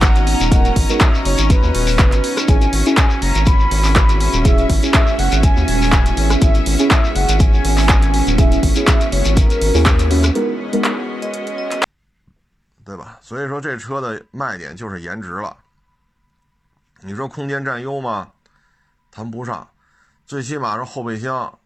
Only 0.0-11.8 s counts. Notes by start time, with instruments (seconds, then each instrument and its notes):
Already playing: analog synth bass G#1, ambient pad B3 D#4 F#4, string section C#4 F#4 D#5 A#5, soft synth lead F#5
0.02 kick, clap, closed hi-hat, shekere
0.16 closed hi-hat, shekere
0.27 open hi-hat
0.40 analog synth bass D#1, closed hi-hat, shekere
0.52 synth stab G#3 B3 D#4 F#4 A#4, soft synth lead F#5, kick, closed hi-hat, shekere
0.65 closed hi-hat, shekere
0.76 analog synth bass G#1, kick, open hi-hat
0.89 synth stab G#3 B3 D#4 F#4 A#4, closed hi-hat, shekere
1.00 soft synth lead E5, kick, clap, closed hi-hat, shekere
1.14 shekere
1.25 analog synth bass F#1, soft synth lead C#5, open hi-hat
1.38 analog synth bass G#1, closed hi-hat, shekere
1.50 soft synth lead B4, kick, closed hi-hat, shekere
1.63 analog synth bass D#2, shekere
1.75 analog synth bass D#1, open hi-hat
1.87 shekere
1.98 analog synth bass F#1, kick, clap, closed hi-hat, shekere
2.12 analog synth bass G#1, clap, closed hi-hat, shekere
2.24 open hi-hat
2.37 cross-stick, closed hi-hat, shekere
2.48 analog synth bass G#1, ambient pad G#3 C#4 E4 G#4, synth stab C#4 E4 G#4, soft synth lead G#5, kick, closed hi-hat, shekere
2.61 closed hi-hat, shekere
2.66 string section B3
2.73 analog synth bass G#1, open hi-hat
2.79 string section E5
2.86 synth stab C#4 E4 G#4, closed hi-hat, shekere
2.97 soft synth lead G#5, kick, clap, closed hi-hat, shekere
3.10 shekere
3.22 analog synth bass F#1, soft synth lead A#5, open hi-hat
3.35 analog synth bass G#1, closed hi-hat, shekere
3.46 soft synth lead B5, kick, closed hi-hat, shekere
3.59 shekere
3.71 analog synth bass G#1, open hi-hat
3.84 clap, shekere
3.96 kick, clap, closed hi-hat, shekere
4.09 closed hi-hat, shekere
4.20 open hi-hat
4.33 analog synth bass D#1, closed hi-hat, shekere
4.45 synth stab C#4 E4 G#4, soft synth lead E5, kick, closed hi-hat, shekere
4.58 closed hi-hat, shekere
4.70 analog synth bass G#1, kick, open hi-hat
4.83 synth stab C#4 E4 G#4, closed hi-hat, shekere
4.94 soft synth lead E5, kick, clap, closed hi-hat, shekere
5.07 shekere
5.19 analog synth bass F#1, soft synth lead F#5, open hi-hat
5.32 analog synth bass G#1, closed hi-hat, shekere
5.43 soft synth lead G#5, kick, closed hi-hat, shekere
5.57 analog synth bass D#2, shekere
5.68 analog synth bass D#1, open hi-hat
5.82 shekere
5.92 kick, clap, closed hi-hat, shekere
6.06 closed hi-hat, shekere
6.17 analog synth bass G#1, open hi-hat
6.30 cross-stick, closed hi-hat, shekere
6.42 analog synth bass G#1, synth stab C#4 E4 G#4, soft synth lead E5, kick, closed hi-hat, shekere
6.55 closed hi-hat, shekere
6.66 analog synth bass G#1, open hi-hat
6.79 synth stab C#4 E4 G#4, closed hi-hat, shekere
6.91 soft synth lead E5, kick, clap, closed hi-hat, shekere
7.04 shekere
7.15 analog synth bass F#1, soft synth lead F#5, open hi-hat
7.28 analog synth bass G#1, closed hi-hat, shekere
7.39 soft synth lead G#5, kick, closed hi-hat, shekere
7.54 shekere
7.65 analog synth bass G#1, open hi-hat
7.77 clap, shekere
7.89 kick, clap, closed hi-hat, shekere
8.02 closed hi-hat, shekere
8.14 open hi-hat
8.27 analog synth bass D#1, closed hi-hat, shekere
8.38 synth stab C#4 E4 G#4, soft synth lead E5, kick, closed hi-hat, shekere
8.52 closed hi-hat, shekere
8.63 analog synth bass G#1, kick, open hi-hat
8.76 synth stab C#4 E4 G#4, closed hi-hat, shekere
8.87 soft synth lead E5, kick, clap, closed hi-hat, shekere
9.01 closed hi-hat, shekere
9.12 analog synth bass F#1, soft synth lead C#5, open hi-hat
9.25 analog synth bass G#1, closed hi-hat, shekere
9.36 soft synth lead A#4, kick, closed hi-hat, shekere
9.50 closed hi-hat, shekere
9.61 analog synth bass G#1, open hi-hat
9.74 analog synth bass D#2, synth stab C#4 E4 G#4, shekere
9.86 kick, clap, closed hi-hat, shekere
9.99 closed hi-hat, shekere
10.11 synth stab C#4 E4 F#4, open hi-hat
10.23 cross-stick, closed hi-hat, shekere
10.35 ambient pad G#2 B3 D#4 F#4 A#5, synth stab G#3 B3 D#4 F#4 A#4, string section G#3, closed hi-hat
10.50 string section C#4
10.55 string section D#5
10.62 string section F#4
10.73 synth stab G#3 B3 D#4 F#4 A#4, closed hi-hat
10.84 clap, closed hi-hat
11.22 vibraphone D#5, closed hi-hat
11.34 closed hi-hat
11.47 closed hi-hat
11.58 vibraphone D#5
11.71 vibraphone D#5, clap, closed hi-hat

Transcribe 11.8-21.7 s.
对吧？所以说这车的卖点就是颜值了。你说空间占优吗？谈不上，最起码是后备箱。